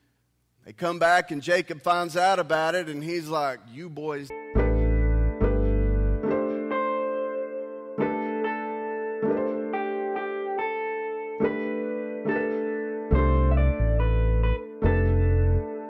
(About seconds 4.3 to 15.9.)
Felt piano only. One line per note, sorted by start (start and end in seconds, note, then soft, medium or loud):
4.30 4.49 A3 medium
4.30 4.53 C4 medium
4.30 4.51 D4 medium
4.30 4.52 G4 medium
4.55 5.39 A3 medium
4.55 5.40 D4 medium
4.55 5.41 G4 medium
4.55 5.42 B4 medium
5.40 6.22 A3 medium
5.40 6.24 D4 medium
5.40 6.27 G4 medium
5.40 6.28 B4 medium
6.23 7.93 A3 medium
6.23 7.94 D4 medium
6.28 7.96 G4 medium
6.28 7.97 C5 medium
7.98 9.21 A3 medium
7.98 9.24 D4 medium
7.98 9.26 G4 medium
7.98 9.29 B4 medium
9.22 11.35 A3 medium
9.22 11.36 D4 medium
9.28 11.38 G4 medium
9.28 9.36 B4 medium
9.37 11.42 C5 medium
11.40 12.24 A3 medium
11.40 12.25 D4 medium
11.40 12.26 G4 medium
11.40 12.28 B4 medium
12.25 13.09 A3 medium
12.25 13.12 D4 medium
12.25 13.13 G4 medium
12.29 12.35 A4 medium
12.36 13.17 B4 medium
13.11 14.80 A3 medium
13.11 14.81 D4 medium
13.16 14.82 G4 medium
13.16 14.84 A4 medium
14.82 15.89 A3 medium
14.82 15.89 D4 medium
14.82 15.89 G4 medium
14.82 15.89 B4 medium